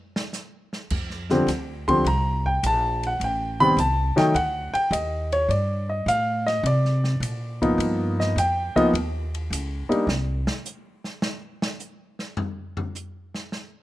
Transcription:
0.16 snare medium
0.33 snare soft
0.33 hi-hat pedal medium
0.73 snare soft
0.90 1.46 F2 medium
0.90 kick medium
0.90 crash medium
1.10 snare soft
1.30 1.47 D3 medium
1.30 1.47 F3 medium
1.30 1.47 G3 medium
1.30 1.47 C4 medium
1.30 snare soft
1.47 2.03 D2 medium
1.47 snare soft
1.47 hi-hat pedal medium
1.47 ride medium
1.88 2.04 D3 medium
1.88 2.04 F3 medium
1.88 2.04 G3 medium
1.88 2.04 C4 medium
1.88 2.05 C6 loud
1.88 kick medium
1.88 ride soft
2.05 2.61 C2 medium
2.05 2.45 A#5 medium
2.05 ride medium
2.46 2.63 G5 medium
2.46 kick soft
2.63 3.19 A#1 medium
2.63 3.03 A5 medium
2.63 hi-hat pedal medium
2.63 ride medium
3.03 3.22 F#5 medium
3.03 ride soft
3.20 3.76 A1 medium
3.20 ride medium
3.24 3.61 G5 medium
3.60 3.76 D#3 medium
3.60 3.76 G3 medium
3.60 3.76 B3 medium
3.60 3.76 C4 medium
3.60 3.78 B5 loud
3.77 4.14 C2 medium
3.77 4.17 A5 medium
3.77 hi-hat pedal medium
3.77 ride medium
4.16 4.33 D#3 medium
4.16 4.33 F#3 medium
4.16 4.33 A3 medium
4.16 4.33 D#4 medium
4.16 4.35 G5 loud
4.16 muted upright bass stroke soft
4.16 snare soft
4.16 ride soft
4.34 4.72 D2 loud
4.34 4.73 F#5 medium
4.34 ride medium
4.74 4.91 G5 loud
4.74 muted upright bass stroke soft
4.74 ride soft
4.91 5.47 D#2 loud
4.91 5.31 D#5 medium
4.91 hi-hat pedal medium
4.91 ride medium
5.32 5.50 C#5 medium
5.32 ride soft
5.49 6.05 G2 medium
5.49 5.88 D5 medium
5.49 ride medium
5.89 6.07 D#5 medium
6.06 6.62 A2 medium
6.06 6.46 F5 loud
6.06 hi-hat pedal medium
6.06 ride medium
6.46 6.64 D#5 medium
6.46 snare soft
6.46 ride soft
6.63 7.19 C3 loud
6.63 7.58 D5 medium
6.63 ride medium
6.85 snare soft
7.04 snare soft
7.20 7.76 A#2 medium
7.20 hi-hat pedal medium
7.20 ride medium
7.62 8.33 F3 medium
7.62 8.33 A#3 medium
7.62 8.33 B3 medium
7.62 8.33 D#4 medium
7.62 kick medium
7.62 ride soft
7.78 8.34 G2 medium
7.78 ride medium
8.20 8.36 D#5 medium
8.20 snare medium
8.36 8.73 F2 medium
8.36 8.76 G5 medium
8.36 hi-hat pedal soft
8.36 ride medium
8.76 8.92 F3 medium
8.76 8.92 A#3 medium
8.76 8.92 B3 medium
8.76 8.92 D#4 medium
8.76 8.87 D#5 loud
8.76 muted upright bass stroke soft
8.76 kick soft
8.76 ride soft
8.93 9.49 D#2 medium
8.93 ride medium
9.35 ride soft
9.50 9.87 C#2 medium
9.50 hi-hat pedal medium
9.50 ride medium
9.89 10.06 G3 medium
9.89 10.06 A#3 medium
9.89 10.06 D4 medium
9.89 10.06 D#4 medium
9.89 muted upright bass stroke soft
9.89 ride soft
10.07 10.46 C2 medium
10.07 snare loud
10.47 snare loud
10.66 hi-hat pedal medium
11.04 snare soft
11.22 snare loud
11.62 snare loud
11.80 hi-hat pedal medium
12.19 snare soft
12.37 floor tom loud
12.77 floor tom medium
12.95 hi-hat pedal medium
13.35 snare medium
13.52 snare medium

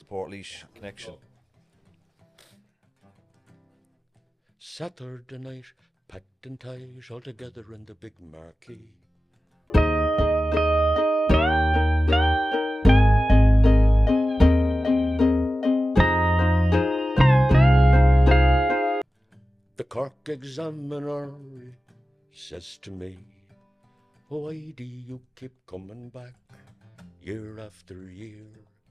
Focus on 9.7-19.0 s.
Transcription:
9.74 10.03 D#2 loud
9.74 10.19 D#4 medium
9.74 10.19 G#4 medium
9.74 10.19 C5 medium
9.74 10.17 D#5 medium
9.74 10.56 D#5 medium
10.18 10.91 D#2 medium
10.18 10.51 D#4 soft
10.18 10.52 G#4 soft
10.18 10.52 D#5 medium
10.52 10.97 D#4 medium
10.52 10.96 G#4 medium
10.52 10.97 C5 medium
10.52 10.95 D#5 medium
10.57 11.35 D#5 medium
10.96 11.28 D#4 soft
10.96 11.29 G#4 soft
10.96 11.30 D#5 soft
11.29 12.31 D#2 medium
11.29 11.74 D#4 medium
11.29 11.74 G4 medium
11.29 11.73 A#4 medium
11.29 11.73 C#5 medium
11.34 12.11 G5 medium
11.74 12.07 D#4 soft
11.74 12.07 A#4 soft
11.74 12.08 C#5 soft
12.07 12.52 D#4 medium
12.07 12.52 G4 medium
12.07 12.51 A#4 medium
12.07 12.50 C#5 medium
12.13 12.89 G5 medium
12.51 12.85 D#4 soft
12.51 12.84 A#4 soft
12.51 12.85 C#5 soft
12.85 13.14 G#1 loud
12.85 13.30 C4 medium
12.85 13.30 G#4 medium
12.85 13.30 A#4 medium
12.85 13.28 D#5 medium
12.89 14.32 G#5 medium
13.29 14.02 G#1 medium
13.29 13.63 C4 soft
13.29 13.64 G#4 soft
13.29 13.64 D#5 medium
13.64 14.07 C4 medium
13.64 14.07 G#4 medium
13.64 14.08 A#4 medium
13.64 14.06 D#5 medium
14.07 14.39 C4 soft
14.07 14.40 G#4 soft
14.07 14.40 D#5 soft
14.32 15.17 G5 medium
14.40 15.41 D#2 medium
14.40 14.85 C4 medium
14.40 14.85 G#4 medium
14.40 14.85 A#4 medium
14.40 14.83 D#5 medium
14.85 15.18 C4 soft
14.85 15.19 G#4 medium
14.85 15.19 D#5 medium
15.19 15.63 C4 medium
15.19 15.63 G#4 medium
15.19 15.63 A#4 medium
15.19 15.62 D#5 medium
15.63 15.96 C4 soft
15.63 15.94 G#4 soft
15.63 15.96 D#5 medium
15.95 16.76 F2 medium
15.95 16.40 D#4 medium
15.95 16.39 F4 medium
15.95 16.40 G#4 medium
15.95 16.38 C5 medium
16.00 17.16 D#5 medium
16.00 17.23 A#5 medium
16.39 16.72 D#4 soft
16.39 16.72 F4 soft
16.39 16.73 C5 medium
16.72 17.18 D#4 medium
16.72 17.17 F4 medium
16.72 17.17 G#4 medium
16.72 17.15 C5 medium
17.16 17.40 C2 medium
17.16 17.49 D#4 soft
17.16 17.49 F4 medium
17.16 17.50 C5 medium
17.21 17.54 G#5 medium
17.49 18.52 C2 medium
17.49 17.94 D#4 medium
17.49 17.93 F4 medium
17.49 17.94 G#4 medium
17.49 17.92 C5 medium
17.54 18.26 G#4 medium
17.54 18.30 F5 medium
17.93 18.26 D#4 soft
17.93 18.26 F4 soft
17.93 18.26 C5 medium
18.26 18.70 D#4 medium
18.26 18.69 F4 medium
18.26 18.72 G#4 medium
18.26 18.69 C5 medium
18.31 19.02 G#4 medium
18.31 19.02 F5 medium
18.70 19.02 D#4 soft
18.70 19.02 F4 soft
18.70 19.02 C5 soft

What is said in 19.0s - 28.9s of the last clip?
The Cork examiner says to me, Why do you keep coming back year after year?